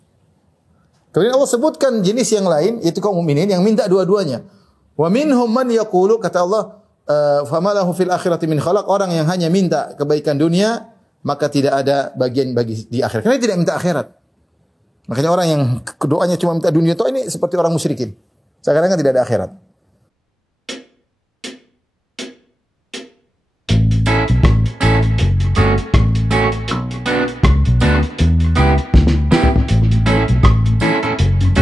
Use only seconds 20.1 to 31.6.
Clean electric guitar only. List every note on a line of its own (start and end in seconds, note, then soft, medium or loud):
24.07 24.22 C#4 medium
24.07 24.22 E4 medium
24.07 24.23 A4 medium
24.81 24.97 C#4 medium
24.81 24.97 E4 medium
24.81 24.98 A4 loud
25.57 25.72 A3 medium
25.57 25.73 C#4 medium
25.57 25.73 F#4 medium
26.31 26.47 A3 medium
26.31 26.47 C#4 medium
26.31 26.48 F#4 medium
27.06 27.22 B3 medium
27.06 27.23 D4 medium
27.06 27.23 F#4 medium
27.81 27.97 B3 medium
27.81 27.97 D4 loud
27.81 27.98 F#4 medium
28.56 28.72 B3 medium
28.56 28.72 E4 medium
28.56 28.73 G4 medium
29.31 29.47 B3 medium
29.31 29.47 E4 medium
29.31 29.48 G4 medium
30.06 30.22 C#4 medium
30.06 30.22 E4 medium
30.06 30.22 A4 medium
30.81 30.97 C#4 medium
30.81 30.97 E4 medium
30.81 30.98 A4 medium
31.03 31.12 C#4 soft
31.03 31.12 E4 medium
31.03 31.12 A4 medium
31.56 31.62 A3 medium
31.56 31.62 C#4 medium
31.56 31.62 F#4 medium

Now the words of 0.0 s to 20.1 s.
Kemudian Allah sebutkan jenis yang lain yaitu kaum mukminin yang minta dua-duanya. Wa minhum man yaqulu kata Allah famalahu fil akhirati min khalaq orang yang hanya minta kebaikan dunia maka tidak ada bagian bagi di akhirat. Karena tidak minta akhirat. Makanya orang yang doanya cuma minta dunia itu ini seperti orang musyrikin. Sekarang kan tidak ada akhirat.